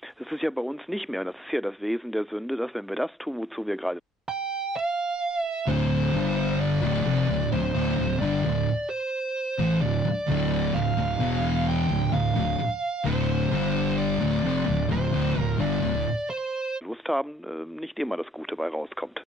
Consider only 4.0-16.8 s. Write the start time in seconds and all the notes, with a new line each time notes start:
4.28 G5
4.76 F5
5.40 E5
5.67 D1 D2 A2 D3 C5
6.13 G1 G2 D3 G3
6.60 D5
6.82 D1 D2 A2
7.05 F1 F2 C3
7.28 D1 D2 A2
7.52 D1 D2 A2 C5
7.75 D1 D2 A2
7.97 D1 D2 A2
8.19 G1 G2 D3 D5
8.44 D1 D2 A2
8.90 C5
9.59 A1 A2 E3
9.81 D1 D2 A2 D5
10.05 muted fingered electric bass stroke, muted distorted electric guitar stroke
10.29 D1 D2 A2 D3
10.74 D1 D2 A2 F5
10.97 D1 D2 A2
11.20 E1 E2 B2 E3
11.69 G5
11.89 D1 D2 A2
12.13 D1 D2 A2 F5
12.36 D1 D2 A2
12.59 muted distorted electric guitar stroke, muted fingered electric bass stroke
13.04 D1 D2 A2 D3 C5
13.51 G1 G2 D3 G3
13.98 D5
14.20 D1 D2 A2
14.43 F1 F2 C3
14.66 D1 D2 A2
14.89 D1 D2 A2 C5
15.12 D1 D2 A2
15.36 D1 D2 A2 A#4
15.58 G1 G2 D3 D5
15.82 D1 D2 A2
16.30 C5